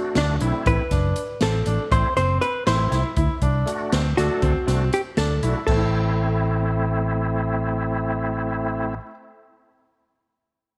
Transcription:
Already playing: A3 D4 F#4
0.15 D2 D4, snare, closed hi-hat
0.40 B1 A3 C4 E4, closed hi-hat
0.65 A1 A3 C4 E4 B4, kick, closed hi-hat
0.91 F#1 D4, kick, snare, closed hi-hat
1.16 closed hi-hat
1.41 A1 C4 A4, snare, closed hi-hat
1.66 A1 D4, closed hi-hat
1.91 A1 A3 C4 E4 C5, kick, closed hi-hat
2.16 F#1 C4 C5, closed hi-hat
2.41 B4, closed hi-hat
2.66 A1 A3 C4 E4 C5, snare, closed hi-hat
2.92 C2 E4, snare, closed hi-hat
3.17 D2 E4, kick, closed hi-hat
3.42 C2 D4, kick, closed hi-hat
3.66 A3 D4 F#4, closed hi-hat
3.92 D2 C4, snare, closed hi-hat
4.17 D2 A3 D4 F#4 A4, snare, closed hi-hat
4.42 D2 C4, kick, closed hi-hat
4.66 C2 A3 C4 D4 F#4, snare, closed hi-hat
4.93 G4, closed hi-hat
5.17 D2 D4 A4, snare, closed hi-hat
5.42 B1 A3 D4 E4 F#4, closed hi-hat
5.67 A1 A3 C4 E4 A4, kick, crash
5.72 C4
5.76 E4 A4

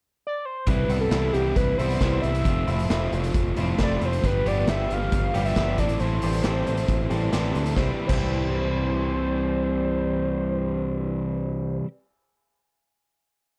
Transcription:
0.27 D5
0.45 C5
0.67 C2 C3 E3 G3 C4 E4 B4, kick, closed hi-hat
0.88 C2 E3 G3 B3 E4, closed hi-hat
1.01 A4
1.11 C2 E3 G3 B3 C4 E4, snare, closed hi-hat
1.33 C2 G4, closed hi-hat
1.56 C2 B4, kick, closed hi-hat
1.77 C2 E3 G3 B3 C4 E4 C5, closed hi-hat
1.90 closed hi-hat
2.00 C2 C3 E3 G3 B3 C4 E4, kick, snare, closed hi-hat
2.22 C2 C4 E4 E5, closed hi-hat
2.26 G3
2.34 closed hi-hat
2.44 F1 F2 C3 F3 A3 C4 F4, kick, closed hi-hat
2.67 F1 F3 A3 C4 E4, closed hi-hat
2.79 closed hi-hat
2.89 F1 F3 A3 C4 E4 F4, snare, closed hi-hat
3.12 F1, closed hi-hat
3.24 closed hi-hat
3.34 F1, kick, closed hi-hat
3.56 F1 F3 A3 C4 E4 F4, closed hi-hat
3.79 F1 F2 C3 F3 A3 C4 E4 F4, kick, snare, closed hi-hat
3.83 D5
3.90 snare
4.01 F1 F3 A3 C4 F4, closed hi-hat
4.06 C5
4.13 closed hi-hat
4.23 G1 G2 D3 F3 G3 B3 G4 B4, kick, closed hi-hat
4.45 G1 F3 G3 B3 G4 D5, closed hi-hat
4.68 G1 F3 G3 B3 G4 E5, snare, closed hi-hat
4.90 G1 F5, closed hi-hat
5.12 G1, kick, closed hi-hat
5.34 G1 F3 G3 B3 G4, closed hi-hat
5.45 E5, closed hi-hat
5.56 G1 G2 D3 F3 G3 B3 G4, kick, snare, closed hi-hat
5.78 A1 E3 C4 E4 A4 D5, kick, closed hi-hat
5.82 A2
5.89 closed hi-hat
6.00 A1 A2 E3 C4 C5, closed hi-hat
6.04 E4 A4
6.22 A1 E3 G3 C4 G4, closed hi-hat
6.33 closed hi-hat
6.44 A1 E3 G3 C4 E4 G4 A4, snare, closed hi-hat
6.67 A1, closed hi-hat
6.77 closed hi-hat
6.88 A1, kick, closed hi-hat
7.10 A1 E3 G3 E4 G4 A4, closed hi-hat
7.14 C4
7.32 A1 A2 E3 G3 C4 E4 G4 A4, snare, closed hi-hat
7.44 snare
7.53 D2 C4 E4 A4, closed hi-hat
7.66 closed hi-hat
7.76 C2 C3 E3 G3 C4 E4 G4 C5, kick, snare
8.07 C2 C3 E3 C5, kick, crash
8.12 G3 C4 E4 G4

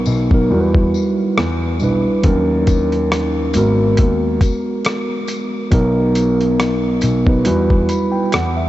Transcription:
Already playing: F#3 B3 D#4 A#4 B4
0.06 B1, tambourine
0.31 F#3 B3 D#4 A#4, kick
0.50 E2 G3 E4 F#4 A#4
0.61 B4
0.75 kick
0.94 tambourine
1.38 E2, cross-stick
1.80 B1 G3 D4 E4, tambourine
1.84 B4
2.23 D#2 F#3 C#4 D#4 A#4, kick, closed hi-hat
2.67 kick, closed hi-hat, tambourine
2.92 closed hi-hat
3.12 cross-stick, closed hi-hat
3.53 G#1 G#3 B3, closed hi-hat, tambourine
3.57 F#4 A#4
3.97 D#2, kick, closed hi-hat
4.41 kick, closed hi-hat, tambourine
4.85 cross-stick, closed hi-hat
5.27 closed hi-hat, tambourine
5.71 B1 F#3 B3 D#4 A#4, kick, closed hi-hat
6.15 closed hi-hat, tambourine
6.41 closed hi-hat
6.60 cross-stick, closed hi-hat
7.01 B1, closed hi-hat, tambourine
7.26 F#3 B3 D#4 B4, kick
7.44 E2 G3 E4 F#4 B4, closed hi-hat
7.70 kick
7.89 B5, closed hi-hat, tambourine
8.12 G5
8.32 E2 F#5, cross-stick, closed hi-hat
8.57 E5

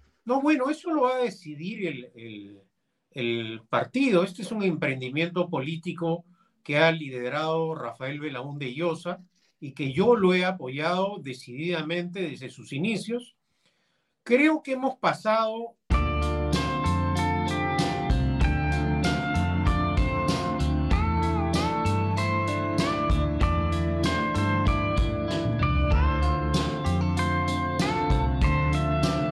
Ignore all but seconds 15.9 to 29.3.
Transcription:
Already playing: F4
15.90 D2 C3 D3 F3 A3 D4 A4 D5, kick, closed hi-hat
16.21 F4, closed hi-hat
16.53 C4 C5, snare, closed hi-hat, tambourine
16.84 F2 A4, closed hi-hat
17.16 F4 A4, closed hi-hat
17.47 C4 G4, closed hi-hat
17.79 F4, snare, closed hi-hat, tambourine
18.10 C2 C4, kick, closed hi-hat
18.40 D2 D3 A4, kick, closed hi-hat
18.45 G5
18.72 F4, closed hi-hat
19.03 C4 F5, snare, closed hi-hat, tambourine
19.34 F2 A4, closed hi-hat
19.65 F4 D5, kick, closed hi-hat
19.97 C4 C5, kick, closed hi-hat
20.28 F4, snare, closed hi-hat, tambourine
20.59 D2 C4, closed hi-hat
20.91 E2 D3 E3 E4 A4, kick, closed hi-hat
21.22 E4, closed hi-hat
21.42 G4
21.53 D4 A4, snare, closed hi-hat, tambourine
21.85 G2 A4, closed hi-hat
22.17 E4 C5, closed hi-hat
22.47 D4, closed hi-hat
22.78 E4 D5, snare, closed hi-hat, tambourine
23.10 D2 D4, kick, closed hi-hat
23.40 E2 E3 A4 D5, kick, closed hi-hat
23.72 E4, closed hi-hat
24.03 D4 C5, snare, closed hi-hat, tambourine
24.34 G2 A4 C5, closed hi-hat
24.65 E4 D5, kick, closed hi-hat
24.96 D4, kick, closed hi-hat
25.28 E4, snare
25.45 high tom
25.59 C2 D4 D5, mid tom
25.76 floor tom
25.90 D2 C3 D3 F3 D4 A4 E6, kick, crash
25.95 C5
26.22 F4, closed hi-hat
26.54 C4, snare, closed hi-hat, tambourine
26.85 F2 G4, closed hi-hat
27.01 A4
27.17 F4 C5, closed hi-hat
27.48 C4, closed hi-hat
27.79 F4 A4, snare, closed hi-hat, tambourine
28.10 C2 C4, kick, closed hi-hat
28.41 D2 D3 A4 C5, kick, closed hi-hat
28.72 F4 E5, closed hi-hat
29.03 C4 D6, snare, closed hi-hat, tambourine

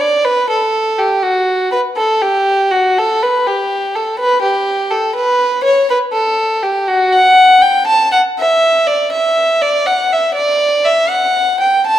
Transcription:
0.01 D5
0.25 B4
0.50 A4
0.98 G4
1.22 F#4
1.72 B4
1.97 A4
2.22 G4
2.71 F#4
2.98 A4
3.23 B4
3.47 G4
3.96 A4
4.19 B4
4.42 G4
4.91 A4
5.16 B4
5.64 C#5
5.90 B4
6.13 A4
6.63 G4
6.88 F#4
7.13 F#5
7.62 G5
7.87 A5
8.12 F#5
8.39 E5
8.87 D5
9.12 E5
9.62 D5
9.86 F#5
10.12 E5
10.35 D5
10.85 E5
11.09 F#5
11.60 G5
11.87 A5

